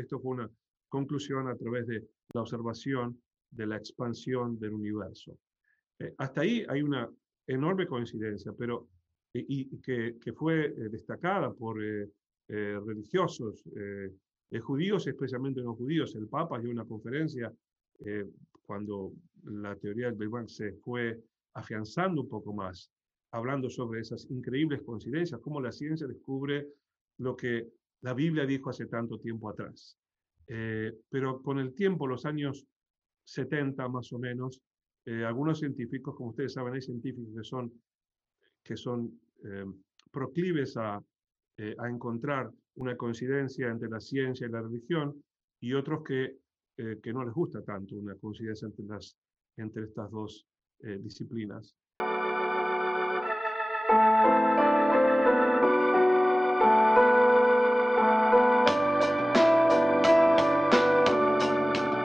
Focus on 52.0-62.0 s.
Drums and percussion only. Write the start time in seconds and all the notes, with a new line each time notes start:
58.67 kick, closed hi-hat
59.01 closed hi-hat
59.35 snare, clap, closed hi-hat
59.70 closed hi-hat
60.04 kick, closed hi-hat
60.38 kick, closed hi-hat
60.72 snare, clap, closed hi-hat
61.06 kick, closed hi-hat
61.40 closed hi-hat
61.75 kick, closed hi-hat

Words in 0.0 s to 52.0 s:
esto fue una conclusión a través de la observación de la expansión del universo. Eh, hasta ahí hay una enorme coincidencia, pero y, que, fue destacada por religiosos de judíos, especialmente no judíos. El Papa dio una conferencia eh, cuando la teoría del Big Bang se fue afianzando un poco más, hablando sobre esas increíbles coincidencias, cómo la ciencia descubre lo que la Biblia dijo hace tanto tiempo atrás. Eh, pero con el tiempo, los años 70 más o menos, eh, algunos científicos, como ustedes saben, hay científicos que son, que son proclives a, a encontrar una coincidencia entre la ciencia y la religión, y otros que, eh, que no les gusta tanto una coincidencia entre, las, entre estas dos eh, disciplinas,